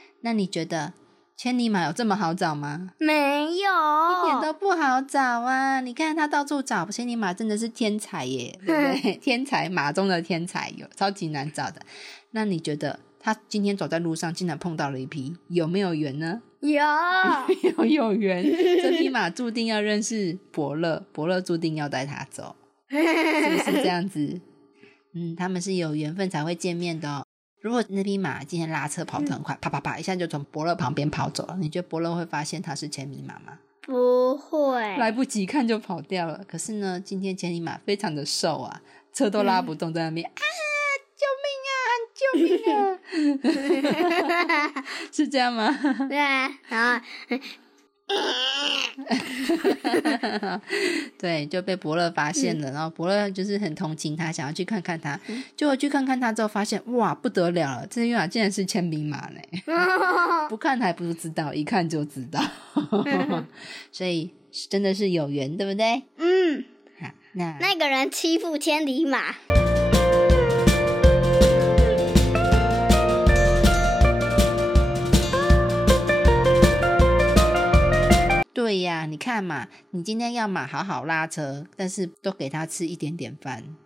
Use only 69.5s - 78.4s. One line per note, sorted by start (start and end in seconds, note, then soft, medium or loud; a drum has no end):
69.50 69.92 F3 medium
69.50 69.94 D5 loud
69.55 70.15 A#1 medium
69.55 70.30 A#2 medium
69.55 kick loud
69.55 snare soft
69.65 snare soft
69.75 70.12 D4 medium
69.75 snare soft
69.92 70.66 F3 medium
69.92 70.31 F4 medium
69.92 71.03 A#4 medium
69.92 70.31 C5 medium
69.92 71.03 D5 medium
69.92 71.04 F5 medium
69.92 kick medium
69.92 snare loud
69.92 hi-hat pedal medium
70.11 70.49 D4 medium
70.11 snare soft
70.29 70.90 F1 medium
70.29 71.02 A#2 medium
70.29 70.67 F4 medium
70.29 70.68 A#4 medium
70.29 kick loud
70.29 snare soft
70.49 71.03 D4 medium
70.49 snare soft
70.58 snare soft
70.67 71.03 F3 medium
70.67 71.23 F4 medium
70.67 71.05 D5 medium
70.67 kick medium
70.67 snare loud
70.67 hi-hat pedal medium
70.86 snare soft
71.03 71.34 F1 medium
71.03 72.52 F3 medium
71.03 71.21 C5 medium
71.03 kick loud
71.03 snare soft
71.22 71.59 F4 medium
71.22 71.93 C5 medium
71.22 snare soft
71.32 snare soft
71.41 71.73 F1 medium
71.41 72.15 C4 medium
71.41 71.78 A4 medium
71.41 71.62 A#4 medium
71.41 71.69 D5 medium
71.41 kick medium
71.41 snare medium
71.41 hi-hat pedal medium
71.45 72.54 F5 medium
71.60 71.98 F4 medium
71.60 72.52 A4 medium
71.60 snare soft
71.69 72.53 C5 medium
71.78 72.10 G1 medium
71.78 72.53 C3 medium
71.78 72.15 A4 medium
71.78 kick loud
71.78 snare soft
71.97 72.54 F4 medium
71.97 snare soft
72.06 snare soft
72.15 72.47 A1 medium
72.15 72.51 C4 medium
72.15 72.51 A4 medium
72.15 kick medium
72.15 snare loud
72.15 hi-hat pedal medium
72.34 72.92 F5 medium
72.34 snare soft
72.43 snare soft
72.52 73.13 A#1 medium
72.52 73.26 A#2 medium
72.52 72.89 F3 medium
72.52 72.70 A#3 medium
72.52 72.90 F4 medium
72.52 72.73 A4 medium
72.52 76.05 A#4 medium
72.52 kick loud
72.52 snare soft
72.56 78.43 F5 medium
72.70 73.08 A#3 medium
72.70 78.43 A#4 medium
72.70 snare soft
72.89 73.63 F3 medium
72.89 73.26 F4 medium
72.89 73.29 D#5 medium
72.89 kick medium
72.89 snare loud
72.89 hi-hat pedal medium
73.08 73.45 A#3 medium
73.08 snare soft
73.26 73.87 F1 medium
73.26 74.01 A#2 medium
73.26 73.36 D4 soft
73.26 73.66 D5 medium
73.26 kick medium
73.26 snare soft
73.36 73.64 F4 medium
73.45 74.20 A#3 medium
73.45 snare soft
73.55 snare soft
73.63 74.39 F3 medium
73.63 73.74 D4 soft
73.63 74.04 F5 medium
73.63 kick medium
73.63 snare loud
73.63 hi-hat pedal medium
73.74 74.01 F4 soft
73.82 snare soft
74.01 74.62 A#1 medium
74.01 74.75 A#2 medium
74.01 74.10 D5 medium
74.01 kick loud
74.01 snare soft
74.20 74.58 D4 medium
74.20 74.92 D5 medium
74.20 snare soft
74.29 snare soft
74.38 75.12 F3 medium
74.38 74.76 F4 medium
74.38 kick medium
74.38 snare medium
74.38 hi-hat pedal medium
74.57 74.95 D4 medium
74.57 snare soft
74.75 75.36 F1 medium
74.75 75.49 A#2 medium
74.75 75.13 F4 medium
74.75 kick loud
74.75 snare soft
74.94 75.13 D4 medium
74.94 snare soft
75.04 snare soft
75.13 75.87 F3 medium
75.13 75.22 D4 medium
75.13 kick medium
75.13 snare loud
75.13 hi-hat pedal medium
75.22 75.50 F4 soft
75.32 75.90 D5 medium
75.32 snare soft
75.41 snare soft
75.50 76.11 A#1 medium
75.50 76.24 A#2 medium
75.50 kick loud
75.50 snare soft
75.69 76.07 D4 medium
75.69 snare soft
75.87 76.62 F3 medium
75.87 76.25 F4 medium
75.87 75.95 C5 medium
75.87 kick medium
75.87 snare loud
75.87 hi-hat pedal medium
76.07 76.43 D4 medium
76.07 76.27 D5 medium
76.07 snare soft
76.25 76.85 F1 medium
76.25 76.97 A#2 medium
76.25 76.62 F4 medium
76.25 76.45 A#4 medium
76.25 kick loud
76.25 snare soft
76.44 76.98 D4 medium
76.44 76.63 C5 medium
76.44 snare soft
76.54 snare soft
76.62 77.36 F3 medium
76.62 77.37 F4 medium
76.62 76.82 D5 medium
76.62 kick medium
76.62 snare loud
76.62 hi-hat pedal medium
76.81 76.99 F5 medium
76.81 snare soft
76.99 77.60 A#1 medium
76.99 77.73 A#2 medium
76.99 77.20 C5 medium
76.99 kick loud
76.99 snare soft
77.18 77.55 D4 medium
77.18 77.36 D5 medium
77.18 snare soft
77.27 snare soft
77.36 78.43 F3 medium
77.36 77.74 F4 medium
77.36 77.56 D#5 medium
77.36 kick medium
77.36 snare loud
77.36 hi-hat pedal medium
77.55 77.92 D4 medium
77.55 77.74 F5 medium
77.55 snare soft
77.73 78.34 F1 medium
77.73 78.43 A#2 medium
77.73 78.43 F4 medium
77.73 77.91 D5 loud
77.73 kick loud
77.73 snare soft
77.92 78.43 D4 medium
77.92 78.11 D#5 medium
77.92 snare soft
78.01 snare soft
78.10 78.30 D3 medium
78.10 78.29 F5 medium
78.10 kick medium
78.10 snare loud
78.10 hi-hat pedal medium
78.29 78.43 D#3 medium
78.29 78.43 G5 medium
78.29 snare soft